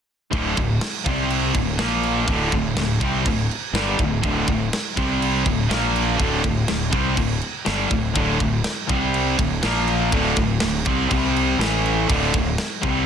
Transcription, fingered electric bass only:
0.33 D1
0.58 D1
1.06 C2
1.55 D1
1.80 A#1
2.28 D1
2.52 D1
2.76 D1
3.01 C2
3.26 D1
3.73 G1
3.99 D1
4.24 D1
4.48 D1
4.97 C2
5.46 D1
5.70 A#1
6.20 D1
6.44 D1
6.69 D1
6.93 C2
7.17 D1
7.67 G1
7.91 D1
8.16 D1
8.41 D1
8.89 C2
9.39 D1
9.64 A#1
10.12 D1
10.37 D1
10.62 D1
10.86 C2
11.11 C2
11.59 A1
12.09 D1
12.35 D1
12.84 C2

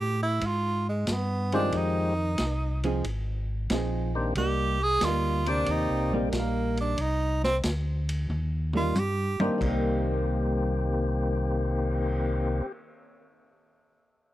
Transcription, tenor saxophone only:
Already playing: G4
0.23 E4
0.46 F4
0.89 G#3
1.12 B3
1.55 D4
1.77 D#4
4.38 G4
4.83 G#4
5.04 F4
5.49 D4
5.71 D#4
6.15 G3
6.39 A#3
6.81 D4
7.01 D#4
7.44 C4
8.77 F4
8.99 G4

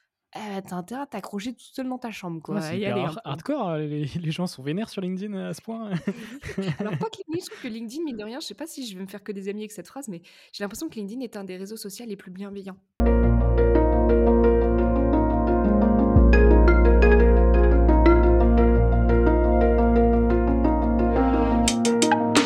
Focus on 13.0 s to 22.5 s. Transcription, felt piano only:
Already playing: A#3 C#4 D#4 F4 A#4
13.06 A#4
13.23 A#2
13.40 A#3
13.58 A#4
13.75 D#4
13.92 A#3
14.09 A#4
14.26 A#3
14.44 A#4
14.61 A#3
14.78 F4
14.96 C#4
15.13 D#4
15.30 A#3
15.47 F4
15.64 G#3
15.81 A#3
15.99 C#4
16.16 A#3
16.33 A#4
16.51 D#4
16.68 A#3
16.85 A#4
17.02 A#3
17.19 A#4
17.37 A#3
17.54 F4
17.71 C#4
17.88 D#4
18.06 A#3
18.23 F4
18.40 A#3
18.57 A#4
18.75 A#2
18.92 A#3
19.09 A#4
19.26 D#4
19.44 A#3
19.61 A#4
19.78 A#3
19.96 A#4
20.13 A#3
20.30 F4
20.47 C#4
20.64 D#4
20.82 A#3
20.99 F4
21.16 C4
21.33 D#4
21.51 A#3
21.68 A#3
21.85 A#4
22.02 D#4
22.20 A#3
22.37 A#4

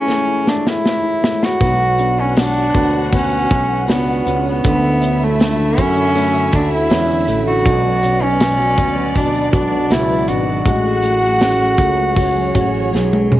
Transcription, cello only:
Already playing: C#4
0.49 D4
0.67 E4
1.45 F#4
2.21 C#4
2.39 D4
3.15 C#4
3.91 B3
4.48 B3
5.24 A3
5.79 C#4
6.55 D4
6.74 E4
7.48 F#4
8.23 C#4
9.17 D4
9.54 D4
9.92 E4
10.30 F#4
12.96 F#3
13.35 G#3

